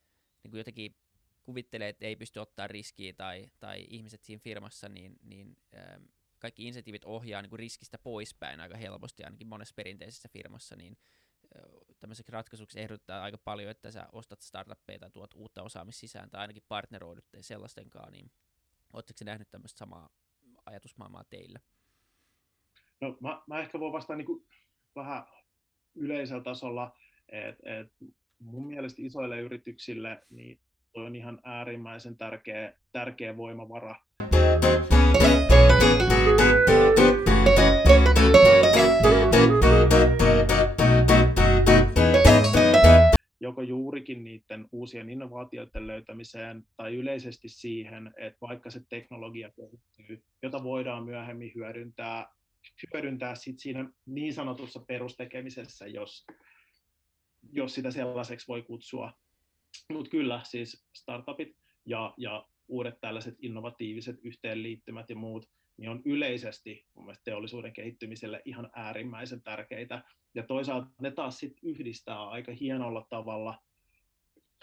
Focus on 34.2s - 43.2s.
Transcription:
34.31 upright bass D#2, steel-string acoustic guitar D#3 F#3 C4 D#4 G#4
34.62 steel-string acoustic guitar D#3 F#3 C4 D#4 G#4
34.90 upright bass C#2, steel-string acoustic guitar C#3 E3 B3 C#4 G#4
35.14 steel-string acoustic guitar C#5
35.19 upright bass C#2, steel-string acoustic guitar C#3 E3 B3 C#4 G#4
35.24 steel-string acoustic guitar D#5
35.49 upright bass B1, steel-string acoustic guitar C#3 E3 B3 C#4 G#4 C#5
35.69 steel-string acoustic guitar B4
35.78 upright bass A1, steel-string acoustic guitar C#3 E3 B3 C#4 G#4
36.00 steel-string acoustic guitar F#4
36.08 upright bass G#1, steel-string acoustic guitar D3 F#3 B3 F#4 G#4
36.26 clarinet G#4
36.38 steel-string acoustic guitar D3 F#3 B3 F#4 G#4, clarinet B4
36.67 upright bass G1, steel-string acoustic guitar D3 F3 B3 D4 G4, clarinet A4
36.96 steel-string acoustic guitar D3 F3 B3 D4 G4, clarinet G4
37.26 upright bass F#1, steel-string acoustic guitar C#3 E3 A3 C#4 F#4
37.46 steel-string acoustic guitar C#5
37.56 steel-string acoustic guitar C#3 E3 A3 C#4 F#4 D#5
37.85 upright bass C#2, steel-string acoustic guitar C#3 E3 A3 C#4 F#4
37.89 steel-string acoustic guitar C#5
38.06 steel-string acoustic guitar B4
38.16 steel-string acoustic guitar C#3 E3 A3 C#4 F#4 A4
38.34 steel-string acoustic guitar C#5
38.43 upright bass F#1, steel-string acoustic guitar C#3 E3 A#3 C#4 F#4
38.63 steel-string acoustic guitar D#5
38.73 steel-string acoustic guitar C#3 E3 A#3 C#4 F#4 E5
39.00 upright bass G#1, steel-string acoustic guitar C#3 E3 A#3, clarinet G#4
39.04 steel-string acoustic guitar C#4 F#4
39.12 clarinet A#4
39.23 clarinet F#4
39.31 upright bass A#1, steel-string acoustic guitar C#3 E3 A#3 C#4 F#4, clarinet E4
39.49 clarinet G#4
39.61 upright bass B1, steel-string acoustic guitar B2 F#3 A#3 D#4 F#4, clarinet F#4
39.70 clarinet G#4 A#4
39.82 clarinet A#4
39.91 steel-string acoustic guitar B2 F#3 A#3 D#4 F#4
40.19 upright bass F#1, steel-string acoustic guitar B2 F#3 A#3 D#4 F#4
40.49 steel-string acoustic guitar B2 F#3 A#3 D#4 F#4
40.78 upright bass B1, steel-string acoustic guitar B2 F#3 A3 D#4 F#4
41.08 steel-string acoustic guitar B2 F#3 A3 D#4 F#4
41.36 upright bass F#1, steel-string acoustic guitar B2 F#3 A3 D#4 F#4
41.66 steel-string acoustic guitar B2 F#3 A3 D#4 F#4
41.96 upright bass E2, steel-string acoustic guitar E3 B3 D#4 G#4
42.14 steel-string acoustic guitar C#5
42.24 upright bass G#2, steel-string acoustic guitar E3 B3 D#4 G#4 D#5
42.44 steel-string acoustic guitar C#5
42.53 upright bass F#2, steel-string acoustic guitar E3 B3 D#4 G#4 D#5
42.74 steel-string acoustic guitar E5
42.83 upright bass E2, steel-string acoustic guitar E3 B3 D#4 G#4
43.12 steel-string acoustic guitar D#3

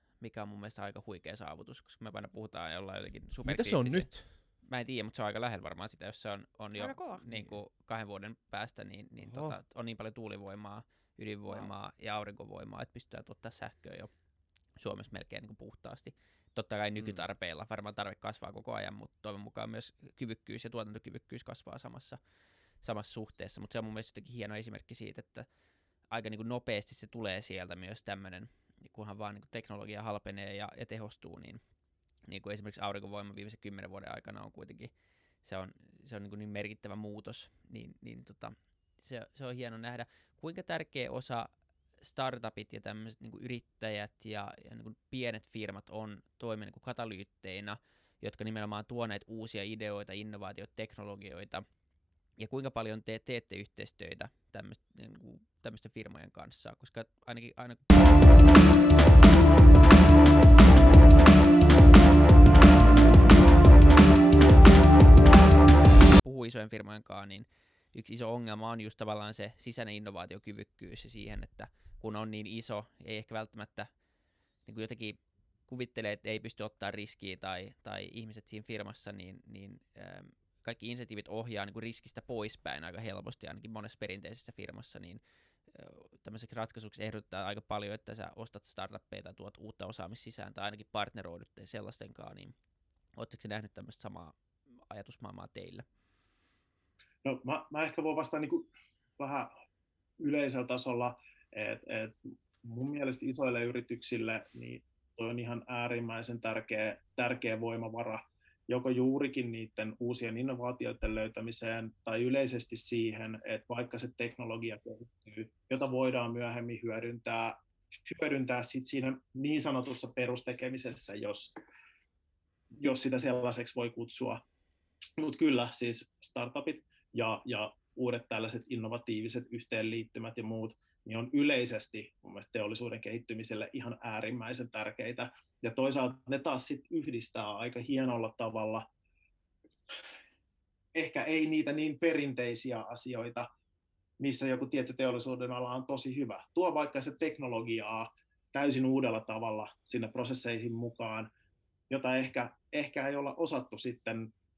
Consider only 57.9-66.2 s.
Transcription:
Already playing: analog synth pad F3 D4 F4, ambient pad D4 E5
57.90 wobble bass D2
57.97 kick
58.05 snare, closed hi-hat
58.22 wobble bass D2, analog synth pad E4, kick, closed hi-hat
58.39 wobble bass D2, closed hi-hat
58.48 snare
58.56 snare, closed hi-hat
58.73 closed hi-hat
58.90 wobble bass D2, closed hi-hat
58.99 snare
59.07 kick, closed hi-hat
59.24 snare, closed hi-hat
59.33 snare
59.41 wobble bass D2, closed hi-hat
59.58 kick, closed hi-hat
59.75 kick, closed hi-hat
59.83 snare
59.92 wobble bass D2, snare, closed hi-hat
60.09 wobble bass D2, closed hi-hat
60.26 snare, closed hi-hat
60.43 kick, closed hi-hat
60.59 wobble bass C2, snare, closed hi-hat
60.68 kick
60.77 snare, closed hi-hat
60.94 wobble bass D2, analog synth pad F4, kick, closed hi-hat
61.10 wobble bass D2, closed hi-hat
61.19 snare
61.27 snare, closed hi-hat
61.44 closed hi-hat
61.61 wobble bass D2, closed hi-hat
61.70 snare
61.78 kick, closed hi-hat
61.95 snare, closed hi-hat
62.04 snare
62.12 wobble bass D2, closed hi-hat
62.29 kick, closed hi-hat
62.46 kick, closed hi-hat
62.55 snare
62.63 wobble bass D2, snare, closed hi-hat
62.80 wobble bass A1, closed hi-hat
62.97 snare, closed hi-hat
63.14 kick, closed hi-hat
63.31 wobble bass D2, snare, closed hi-hat
63.39 kick
63.48 snare, closed hi-hat
63.65 wobble bass D2, analog synth pad G4, kick, closed hi-hat
63.82 wobble bass D2, closed hi-hat
63.90 snare
63.99 snare, closed hi-hat
64.16 closed hi-hat
64.32 wobble bass D2, closed hi-hat
64.41 snare
64.49 kick, closed hi-hat
64.66 snare, closed hi-hat
64.75 snare
64.83 wobble bass D2, closed hi-hat
65.00 kick, closed hi-hat
65.17 kick, closed hi-hat
65.26 snare
65.34 wobble bass D2, snare, closed hi-hat
65.51 wobble bass D2, closed hi-hat
65.68 wobble bass D2, snare, closed hi-hat, reverse cymbal
65.85 kick, closed hi-hat
66.02 wobble bass D2, snare, closed hi-hat
66.10 kick, snare

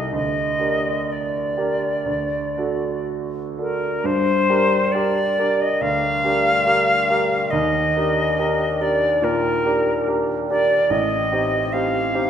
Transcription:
Already playing: grand piano C2 D#4 G4 A4, flute D#5
0.12 grand piano D2, flute D#5
0.59 grand piano D4 G4 A#4
1.12 flute D5
1.57 grand piano D4 G4 A#4
2.06 grand piano D2
2.57 grand piano D4 F#4 A4
3.57 grand piano D4 F#4 A4, flute A#4
4.04 grand piano G2, flute C5
4.49 grand piano D4 G4 A#4
4.92 grand piano D4 G4 A#4, flute D5
5.39 grand piano D4 G4 A#4
5.60 flute D#5
5.81 grand piano D2, flute F5
6.25 grand piano D4 G4 A#4
6.66 grand piano D4 G4 A#4
7.10 grand piano D4 G4 A#4
7.50 grand piano D#2, flute D#5
7.96 grand piano D4 G4 A#4
8.38 grand piano D4 G4 A#4
8.80 grand piano D4 G4 A#4, flute D5
9.22 grand piano A#2, flute A#4
9.65 grand piano D4 G4 A#4
10.08 grand piano D4 G4 A#4
10.49 grand piano D4 G4 A#4, flute D5
10.90 grand piano A1, flute D#5
11.32 grand piano C4 D#4 G4
11.72 grand piano C4 D#4 G4, flute F5
12.14 grand piano C4 D#4 G4

